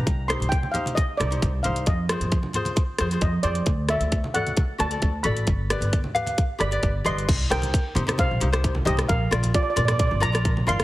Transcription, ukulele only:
\new Staff \with { instrumentName = "Ukulele" } { \time 4/4 \key c \minor \tempo 4 = 133 r8 <ees' g' c''>8 r8 <ees' g' c''>8 r8 <ees' g' c''>16 <ees' g' c''>8 r16 <ees' g' c''>8 | r8 <f' aes' c''>8 r8 <f' aes' c''>8 r8 <f' aes' c''>16 <f' aes' c''>8 r16 <f' aes' c''>8 | r8 <fis' a' d''>8 r8 <fis' a' d''>8 r8 <fis' a' d''>16 <fis' a' d''>8 r16 <fis' a' d''>8 | r8 <g' b' d''>8 r8 <g' b' f''>8 r8 <g' b' d''>16 <g' b' d''>8 r16 <g' b' d''>8 |
r8 <ees' g' c''>8 r8 <ees' g' c''>16 <ees' g' c''>8 r16 <ees' g' c''>16 <ees' g' c''>8 r16 <ees' g' c''>8 | r8 <f' bes' d''>8 r8 <f' bes' d''>16 <f' bes' d''>8 r16 <f' bes' d''>16 <f' bes' d''>8 r16 <f' bes' d''>8 | }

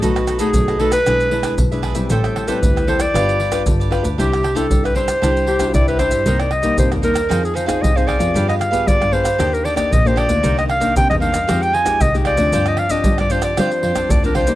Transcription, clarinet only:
\new Staff \with { instrumentName = "Clarinet" } { \time 4/4 \key c \major \tempo 4 = 115 fis'8. aes'8. a'16 b'4. r8. | a'8. b'8. c''16 d''4. r8. | g'8. a'8 b'16 c''4. d''16 b'16 c''8~ | \key c \minor c''16 d''16 ees''8 c''8 bes'8. aes'16 c''16 c''16 ees''16 c''16 d''8~ |
d''16 ees''16 f''8 d''8 c''8. bes'16 d''16 d''16 ees''16 c''16 d''8~ | d''16 ees''16 f''8 g''16 ees''16 f''8. g''16 aes''8 ees''16 r16 d''8~ | d''16 ees''16 f''16 ees''8 d''16 c''16 d''16 c''4 d''16 bes'16 c''8 | }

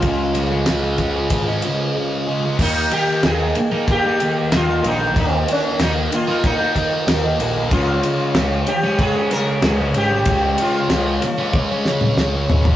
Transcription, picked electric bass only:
\new Staff \with { instrumentName = "Picked electric bass" } { \clef bass \time 4/4 \key ees \mixolydian \tempo 4 = 94 des,2 aes,,8 r4. | ees,8 r8 ees,8 r4. ees,8 bes,,8 | ees,8 r8 ees,8 r4. ees,8 bes,,8 | des,8 r8 des,8 r4. des,8 aes,,8 |
des,8 r8 des,8 r4. des,8 aes,,8 | }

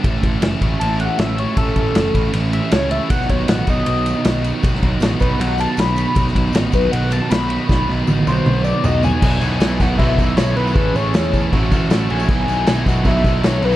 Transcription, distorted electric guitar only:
\new Staff \with { instrumentName = "Distorted electric guitar" } { \time 4/4 \key b \mixolydian \tempo 4 = 157 <a, e a cis' a'>2.~ <a, e a cis' a'>8 <a, e a cis' a'>8 | <a, e a cis' a'>2.~ <a, e a cis' a'>8 <a, e a cis' a'>8 | <b, fis b dis' fis'>2.~ <b, fis b dis' fis'>8 <b, fis b dis' fis'>8 | <b, fis b dis' fis'>2.~ <b, fis b dis' fis'>8 <b, fis b dis' fis'>8 |
<b, fis b dis' fis'>2.~ <b, fis b dis' fis'>8 <b, fis b dis' fis'>8 | <b, fis b dis' fis'>2.~ <b, fis b dis' fis'>8 <b, fis b dis' fis'>8 | <b, fis b dis' fis'>8 <b, fis b dis' fis'>8 <b, fis b dis' fis'>8 <b, fis b dis' fis'>8 <b, fis b dis' fis'>8 <b, fis b dis' fis'>8 <b, fis b dis' fis'>8 <b, fis b dis' fis'>8 | <a, e a cis' a'>8 <a, e a cis' a'>8 <a, e a cis' a'>8 <a, e a cis' a'>8 <a, e a cis' a'>8 <a, e a cis' a'>8 <a, e a cis' a'>8 <a, e a cis' a'>8 |
<b, fis b dis' fis'>8 <b, fis b dis' fis'>8 <fis b dis' fis'>8 <b, fis b dis' fis'>8 <b, fis b dis' fis'>8 <b, fis b dis' fis'>8 <b, fis b dis' fis'>8 <b, fis b dis' fis'>8 | }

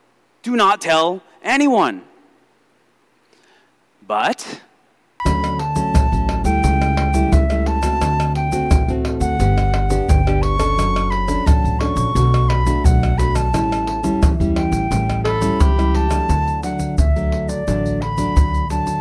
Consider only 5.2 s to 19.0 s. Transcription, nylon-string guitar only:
\new Staff \with { instrumentName = "Nylon-string guitar" } { \time 4/4 \key d \major \tempo 4 = 87 << { <fis a cis'>8 r16 <fis a cis'>8 <fis a cis'>8 <g a e'>4 <g a e'>8 <g a e'>8 <a c' fis'>16~ | <a c' fis'>8. <a c' fis'>8 <a c' fis'>8. <b d' g'>8 r16 <b d' g'>8 <b d' g'>8 <cis' d' a'>16~ | <cis' d' a'>8. <cis' d' a'>8. <cis' d' a'>8 <a d' fis'>8. <a d' fis'>8. <a d' fis'>8 | <g cis' e'>8. <g cis' e'>8 <g cis' e'>8. <g cis' e'>8. <g cis' e'>8 <g cis' e'>8 <fis a d'>16~ |
<fis a d'>8 <fis a d'>8 r16 <fis a d'>8. <fis a d'>8 r16 <fis a d'>8. <fis a d'>8 | } \\ { d4 a,4 cis4 cis4 | d4 a,4 g4 d4 | fis4 fis4 b,4 fis4 | a,4 e4 a,4 e4 |
d4 r4 d4 a,4 | } >> }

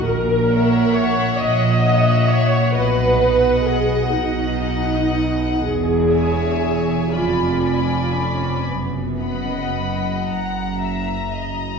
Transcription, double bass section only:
\new Staff \with { instrumentName = "Double bass section" } { \clef bass \time 6/8 \key b \major \tempo 4. = 40 ais,,4. ais,,4. | b,,4. b,,4. | e,,4. f,,4. | fis,,4. fis,,4. | }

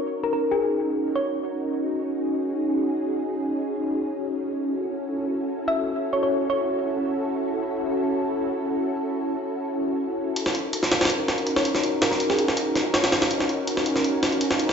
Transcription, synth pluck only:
\new Staff \with { instrumentName = "Synth pluck" } { \time 4/4 \key ees \minor \tempo 4 = 163 r8 bes'16 bes'16 r16 aes'8 r4 r16 des''4 | r1 | r1 | r2. r16 fes''8 r16 |
r8 des''16 des''16 r8 des''8. r4. r16 | r1 | r1 | r2. r16 des''8 r16 |
r8 bes'16 bes'16 r16 aes'8 r4 r16 des''4 | r1 | }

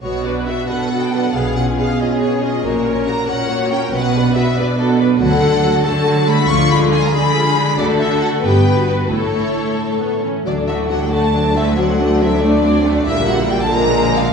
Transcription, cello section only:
\new Staff \with { instrumentName = "Cello section" } { \clef bass \time 6/8 \key b \minor \tempo 4. = 93 b,4. b,4. | b,4. b,4. | ais,4. ais,4. | b,4. b,4. |
\key d \major d4. d4. | d4. d4. | d4. g,4. | a,2~ a,8 r8 |
d,2.~ | d,2. | bes,2. | }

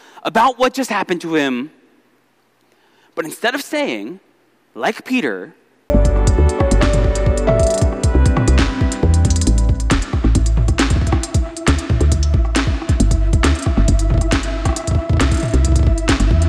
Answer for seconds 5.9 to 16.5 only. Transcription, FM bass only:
\new Staff \with { instrumentName = "FM bass" } { \clef bass \time 4/4 \key g \lydian \tempo 4 = 136 g,,4 d,16 r8 g,,16 g,,2 | r4 c,16 r8 c,16 g,,16 r8. e,4 | a,,4 e,,16 r8 a,,16 a,,4. r8 | r4 d,16 r8 d,8. a,,4 r8 |
g,,4 d,16 r8 g,,16 g,,2 | r4 c,16 r8 c,8. g,,8. g,,16 e,8 | }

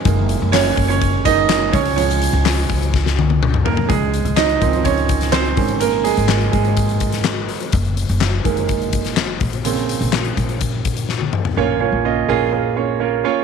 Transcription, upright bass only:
\new Staff \with { instrumentName = "Upright bass" } { \clef bass \time 4/4 \key des \major \tempo 4 = 125 ges,,8. ges,,8. ges,,2 des,8~ | des,8. des,8. des,2 r8 | des,8. des,8. des,2 aes,,8~ | aes,,8. aes,,8. aes,,2 r8 |
ges,,8. ges,,8. ges,,2 bes,,8~ | bes,,8. bes,,8. bes,,2 r8 | bes,,8. bes,,8. bes,,2 r8 | }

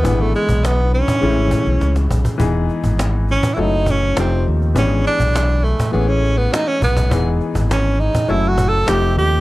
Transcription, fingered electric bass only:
\new Staff \with { instrumentName = "Fingered electric bass" } { \clef bass \time 4/4 \key e \major \tempo 4 = 102 gis,,8 r16 b,,4 r16 a,,16 gis,,16 r16 b,,16 cis,8 b,,16 r16 | e,,8 r16 gis,,4 r16 fis,,4 f,,8 ees,8 | gis,,8 r16 b,,4 r16 a,,4 r8 b,,8 | e,,8 r16 gis,,4 r16 fis,,4 f,,8 ees,8 | }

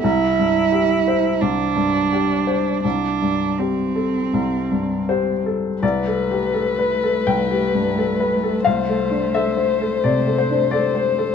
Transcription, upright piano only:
\new Staff \with { instrumentName = "Upright piano" } { \time 4/4 \key c \major \tempo 4 = 86 << { r1 | r2. c''4 | d''2 g''2 | f''4 e''4 d''8 c''8 d''4 | } \\ { c,8 g,8 g'8 c''8 c,8 g,8 g'8 c''8 | c,8 g,8 g'8 a'8 c,8 g,8 g'8 a'8 | \tuplet 3/2 { c,8 a'8 g'8 a'8 b'8 a'8 c,8 g'8 g,8 a'8 b'8 a'8 } | \tuplet 3/2 { c,8 a'8 d'8 a'8 c''8 a'8 c8 a'8 d'8 a'8 c''8 a'8 } | } >> }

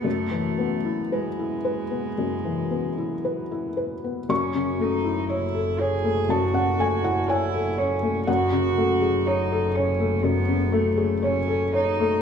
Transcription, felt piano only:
\new Staff \with { instrumentName = "Felt piano" } { \time 4/4 \key a \lydian \tempo 4 = 60 << { r1 | cis'''2 a''16 fis''16 gis''16 fis''16 gis''4 | fis''1 | } \\ { fis,16 e16 b16 e'16 b'16 e'16 b'16 b16 fis,16 e16 b16 e'16 b'16 e'16 b'16 b16 | fis,16 cis16 a16 e'16 cis''16 a'16 cis''16 a16 fis,16 cis16 a16 e'16 cis''16 a'16 cis''16 a16 | fis,16 cis16 a16 gis'16 cis''16 a'16 cis''16 a16 fis,16 cis16 a16 gis'16 cis''16 a'16 cis''16 a16 | } >> }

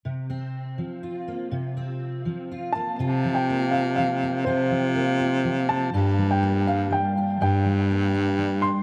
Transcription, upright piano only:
\new Staff \with { instrumentName = "Upright piano" } { \time 3/4 \key c \mixolydian \tempo 4 = 123 r2. | r2 r8 a''8~ | a''8. g''8. f''8 f''4 | c''4. r4 a''8~ |
a''8. g''8. f''8 g''4 | g''4. r4 c'''8 | }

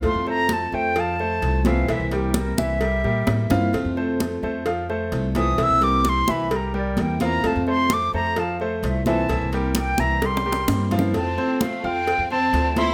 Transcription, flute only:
\new Staff \with { instrumentName = "Flute" } { \time 4/4 \key f \major \tempo 4 = 130 c'''8 bes''8 a''8 g''8 a''4. f''8 | e''8 g'8 bes'8 e''2~ e''8 | r2. r8 ees'''8 | e'''8 d'''8 c'''8 b''8 bes''8 d''8 g''8 bes''8 |
a''8 c'''8 d'''8 bes''8 a''8 c''8 e''8 a''8~ | a''8 r8 g''8 bes''8 c'''4. r8 | a''4 f''8 g''4 a''4 c'''8 | }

